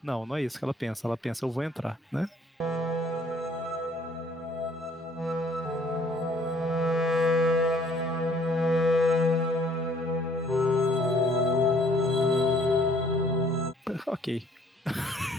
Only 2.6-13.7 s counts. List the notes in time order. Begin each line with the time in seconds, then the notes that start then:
Already playing: E2 E3 E5
5.13 E3
5.65 D3
6.20 E3
8.33 E3
10.45 C3
10.99 B2
11.53 C3